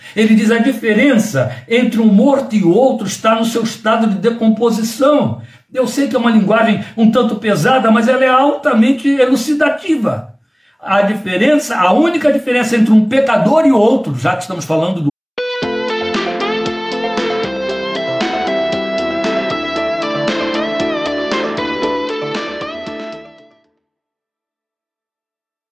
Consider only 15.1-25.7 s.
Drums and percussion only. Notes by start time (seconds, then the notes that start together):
15.63 kick, closed hi-hat
15.88 closed hi-hat
16.14 snare, closed hi-hat
16.40 closed hi-hat
16.66 kick, closed hi-hat
16.92 closed hi-hat
17.17 snare, closed hi-hat
17.43 kick, closed hi-hat
17.69 closed hi-hat
17.95 closed hi-hat
18.21 snare, closed hi-hat
18.47 closed hi-hat
18.72 kick, closed hi-hat
18.98 closed hi-hat
19.24 snare, closed hi-hat
19.50 kick, closed hi-hat
19.76 closed hi-hat
20.02 closed hi-hat
20.28 snare, closed hi-hat
20.54 closed hi-hat
20.80 kick, closed hi-hat
21.06 closed hi-hat
21.31 snare, closed hi-hat
21.57 kick, closed hi-hat
21.83 closed hi-hat
22.09 closed hi-hat
22.35 snare, closed hi-hat
22.61 kick, closed hi-hat
22.87 kick, snare, closed hi-hat
23.00 snare
23.12 closed hi-hat, high tom
23.26 high tom
23.38 closed hi-hat, mid tom
23.51 mid tom
23.64 closed hi-hat, floor tom
23.77 floor tom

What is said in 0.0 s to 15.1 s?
Ele diz a diferença entre um morto e outro está no seu estado de decomposição. Eu sei que é uma linguagem um tanto pesada, mas ela é altamente elucidativa. A diferença, a única diferença entre um pecador e outro, já que estamos falando do